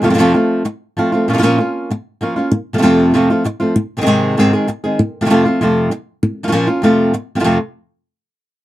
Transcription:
\new Staff \with { instrumentName = "Nylon-string guitar" } { \time 4/4 \tempo 4 = 195 <f, c f a c' f'>8 <f, c f a c' f'>8 <f a c' f'>4 r4 <f a c' f'>8 <f a c' f'>8 | <bes, f des' f'>8 <bes, f bes des' f'>8 <bes des' f'>4 r4 <f bes des' f'>8 <bes des' f'>8 | r4 <f, c f a c' f'>4 <f, c f a c' f'>8 <f a c' f'>8 r8 <f a c' f'>8 | r4 <aes, c ees aes c' aes'>4 <aes, c ees aes c' aes'>8 <ees aes c' aes'>8 r8 <ees aes c' aes'>8 |
r4 <f, c f a c' f'>8 <f a c' f'>8 <f, c f a c' f'>4 r4 | r4 <bes, f bes des' f'>8 <bes des' f'>8 <f, c f a c' f'>4 r4 | <f, c f a c' f'>8 r2. r8 | }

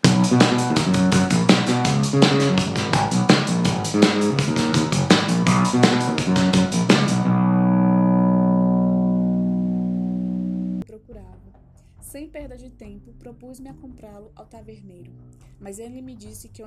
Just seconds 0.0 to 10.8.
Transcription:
<<
  \new Staff \with { instrumentName = "Fingered electric bass" } { \clef bass \time 5/4 \key b \major \tempo 4 = 166 b,,8 r16 b,8 b,8 dis,16 r16 fis,8. fis,16 r16 ais,,16 r16 b,,16 r16 b,8 | cis,8 r16 cis8 cis8 fis,16 r16 gis,,8. gis,,16 r16 b,,16 r16 cis,16 r16 ais,,8 | gis,,8 r16 gis,8 gis,8 cis,16 r16 dis,8. dis,16 r16 fis,,16 r16 gis,,16 r16 ais,,8 | b,,8 r16 b,8 b,8 dis,16 r16 fis,8. fis,16 r16 ais,,16 r16 cis,8 b,,8 |
b,,1~ b,,4~ | b,,1~ b,,4 | }
  \new DrumStaff \with { instrumentName = "Drums" } \drummode { \time 5/4 <hh bd>8 hh8 <hh sn>8 hh8 <hh bd sn>8 <hh bd>8 <hh bd>8 <hh bd>8 <hh sn>8 <hh sn>8 | <hh bd>8 hh8 <hh sn>8 <hh sn>8 <hh bd>8 <hh bd sn>8 <hh bd>8 hh8 <hh sn>8 hh8 | <hh bd>8 hh8 <hh sn>8 hh8 <hh bd>8 <hh bd sn>8 <hh bd>8 <hh bd>8 <hh sn>8 hh8 | <hh bd>8 hh8 <hh sn>8 hh8 <hh bd>8 <hh bd sn>8 <hh bd>8 hh8 <hh sn>8 hh8 |
r4 r4 r4 r4 r4 | r4 r4 r4 r4 r4 | }
>>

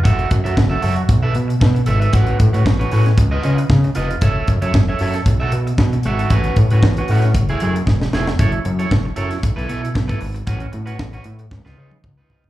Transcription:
<<
  \new Staff \with { instrumentName = "Clean electric guitar" } { \time 4/4 \key fis \dorian \tempo 4 = 115 <fis' a' e''>8 r16 <fis' a' e''>16 r16 <fis' a' e''>16 <fis' a' e''>16 r8 <a' b' e''>16 r4 <a' b' e''>16 <a' b' e''>16 | <cis' fis' b'>8 r16 <cis' fis' b'>16 r16 <cis' fis' b'>16 <cis' fis' b'>16 r8 <eis' b' dis''>16 <eis' b' dis''>16 r8. <eis' b' dis''>16 r16 | <a' cis'' e''>8 r16 <a' cis'' e''>16 r16 <a' cis'' e''>16 <a' cis'' e''>16 r8 <fis' a' e''>16 r4 <fis' a' e''>16 <fis' a' e''>16 | <cis' fis' b'>8 r16 <cis' fis' b'>16 r16 <cis' fis' b'>16 <cis' fis' b'>16 r8 <a e' gis'>16 <a e' gis'>16 r8. <a e' gis'>16 r16 |
<e' a' cis''>16 r8 <e' a' cis''>16 r8 <e' a' cis''>16 r8 <e' a' b'>16 <e' a' b'>16 r8 <e' a' b'>16 r8 | <cis' fis' b'>16 r8 <cis' fis' b'>16 r16 <cis' fis' b'>16 r8. <dis' eis' b'>16 <dis' eis' b'>16 r8 <dis' eis' b'>16 <dis' eis' b'>16 r16 | }
  \new Staff \with { instrumentName = "Analog synth bass" } { \clef bass \time 4/4 \key fis \dorian fis,,8 fis,16 fis,16 fis,,8 fis,8 b,,8 b,8 b,8 gis,,8 | a,,8 a,16 a,16 a,,8 a,8 cis,8 cis8 cis8 eis,,8 | fis,,8 fis,16 fis,16 fis,,8 fis,8 b,,8 b,8 b,8 gis,,8 | a,,8 a,16 a,16 a,,8 a,8 fis,,8 fis,8 e,,8 eis,,8 |
fis,,8 fis,8 fis,,8 fis,8 b,,16 b,,16 b,8 b,,8 gis,,8 | a,,8 a,8 a,,8 a,8 cis,16 cis,16 cis8 cis,8 bis,,8 | }
  \new DrumStaff \with { instrumentName = "Drums" } \drummode { \time 4/4 <hh bd>16 hh16 <hh bd>16 hh16 <bd sn>8 hho16 hh16 <hh bd>8 hh16 hh16 <bd sn>16 hh16 hh16 hh16 | <hh bd>16 hh16 <hh bd>16 hh16 <bd sn>16 hh16 hho16 <hh sn>16 <hh bd>8 hh16 hh16 <bd sn>16 hh16 hh16 hh16 | <hh bd>8 <hh bd>16 hh16 <bd sn>8 hho16 <hh sn>16 <hh bd>8 hh16 hh16 <bd sn>16 hh16 hh16 hh16 | <hh bd>16 hh16 <hh bd>16 hh16 <bd sn>16 hh16 hho16 <hh sn>16 <hh bd>16 hh16 hh16 hh16 <bd sn>16 sn16 sn16 sn16 |
<hh bd>16 hh16 hh16 hh16 <bd sn>8 hh16 <hh sn>16 <hh bd>16 hh16 hh16 hh16 <bd sn>16 <hh bd>16 hho16 hh16 | <hh bd>16 hh16 hh16 hh16 <bd sn>16 hh16 hh16 hh16 <bd sn>16 sn8 tommh16 <bd toml>8 tomfh16 tomfh16 | }
>>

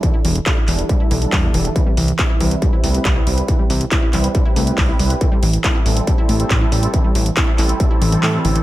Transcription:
<<
  \new Staff \with { instrumentName = "Supersaw synth" } { \time 4/4 \key c \lydian \tempo 4 = 139 <g d' e' a'>8 r8 <g d' e' a'>8 <g d' e' a'>8 <g d' e' a'>16 <g d' e' a'>8 <g d' e' a'>8 <g d' e' a'>16 <g d' e' a'>8 | <g c' e' b'>8 r8 <g c' e' b'>8 <g c' e' b'>8 <g c' e' b'>16 <g c' e' b'>8 <g c' e' b'>8 <g c' e' b'>16 <g c' e' b'>8 | <g c' e' b'>8 r8 <g c' e' b'>8 <g c' e' b'>8 <g c' e' b'>16 <g c' e' b'>8 <g c' e' b'>8 <g c' e' b'>16 <g c' e' b'>8 | <g c' e' a'>8 r8 <g c' e' a'>8 <g c' e' a'>8 <g c' e' a'>16 <g c' e' a'>8 <g c' e' a'>8 <g c' e' a'>16 <g c' e' a'>8 |
<g c' e' a'>8 r8 <g c' e' a'>8 <g c' e' a'>8 <g c' e' a'>16 <g c' e' a'>8 <g c' e' a'>8 <g c' e' a'>16 <g c' e' a'>8 | }
  \new Staff \with { instrumentName = "Synth pluck" } { \clef bass \time 4/4 \key c \lydian e16 e'16 e16 r16 e'16 e'16 e16 r16 g16 e'16 e16 r16 g16 b,16 e16 r16 | e16 g16 e16 r16 e'16 e'16 e16 r16 g16 e'16 a16 r16 g16 e'16 g16 r16 | e16 g16 e16 r16 e'16 e'16 e16 r16 g16 e'16 a16 r16 g16 e'16 g16 r16 | e16 g16 e16 r16 e'16 e'16 e16 r16 g16 e'16 a16 r16 g16 e'16 g16 r16 |
e16 g16 e16 r16 e'16 e'16 e16 r16 g16 e'16 e16 e16 e16 e16 d16 e16 | }
  \new Staff \with { instrumentName = "Analog synth bass" } { \clef bass \time 4/4 \key c \lydian r8 e,,8 r8 e,,8 r8 b,,8 e,8 e,,8 | r8 c,8 r8 c,8 r8 c,8 c,8 c,8 | r8 c,8 r8 c,8 r8 c,8 c,8 c,8 | r8 a,,8 r8 a,,8 r8 a,,8 a,,8 a,,8 |
r8 a,,8 r8 a,,8 r8 a,,8 a,8 a,,8 | }
  \new DrumStaff \with { instrumentName = "Drums" } \drummode { \time 4/4 <hh bd>8 hho16 hh16 <hc hh bd>8 <hc hho>16 hh16 <hh bd>8 hho16 hh16 <hc hho bd>8 hho16 hh16 | <hh bd>8 hho16 hh16 <hc hh bd>8 hho16 hh16 <hh bd>8 hho16 hh16 <hc hh bd>8 hho16 hh16 | <hh bd>8 hho16 hh16 <hc hh bd>8 <hc hho>16 hh16 <hh bd>8 hho16 hh16 <hc hho bd>8 hho16 hh16 | <hh bd>8 hho16 hh16 <hc hh bd>8 hho16 hh16 <hh bd>8 hho16 hh16 <hc hh bd>8 hho16 hh16 |
<hh bd>8 hho16 hh16 <hc hh bd>8 <hc hho>16 hh16 <hh bd>8 hho16 hh16 <hc hho>8 hho16 hh16 | }
>>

